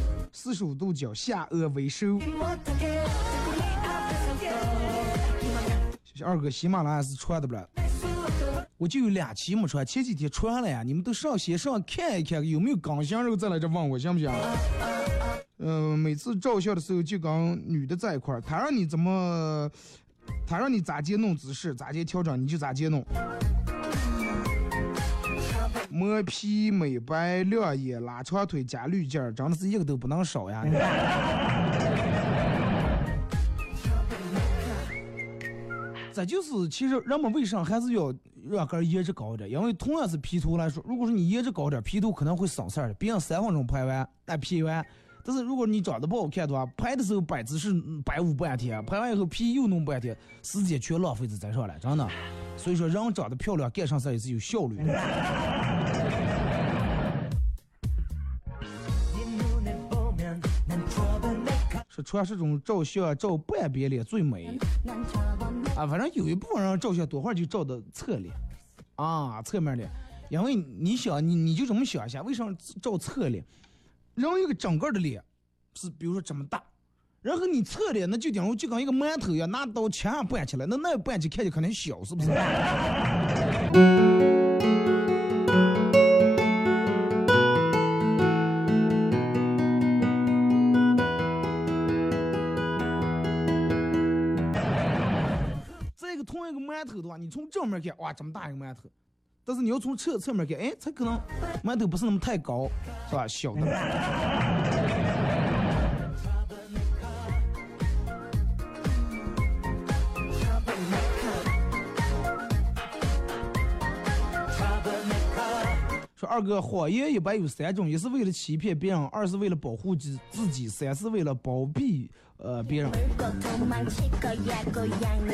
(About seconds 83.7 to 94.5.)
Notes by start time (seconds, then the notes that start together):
83.74 F#3 F#4
83.97 A3
84.20 C#4
84.60 A3 G#4
84.86 F#4
85.08 F#4
85.30 A3
85.48 B4
85.52 F#3
85.75 A3
85.93 C#5
86.20 A3
86.38 A3 A4
86.65 F#4
86.87 G#3
87.10 A3
87.28 B4
87.33 B2
87.55 E3
87.73 A4
88.00 A3
88.19 E3 F#4
88.68 A3
88.90 A3
89.12 B2 D#4
89.34 B3
89.58 D#4
89.81 D#4
90.02 B3
90.27 D#4
90.50 G#4
90.74 B4
90.98 E2 B4
91.19 E3
91.43 G#4
91.67 E4
91.88 E3
92.11 E4
92.33 G#4
92.57 B4
92.79 E2 B4
93.02 E3
93.24 G#4
93.48 E4
93.70 E3
93.94 E4
94.37 E2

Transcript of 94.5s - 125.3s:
再一个同一个馒头的话，你从正面看，哇，这么大一个馒头，但是你要从侧侧面看，哎，它可能馒头不是那么太高，是吧？小的。说二哥，谎言一般有三种：一是为了欺骗别人，二是为了保护自自己，三是为了包庇呃别人。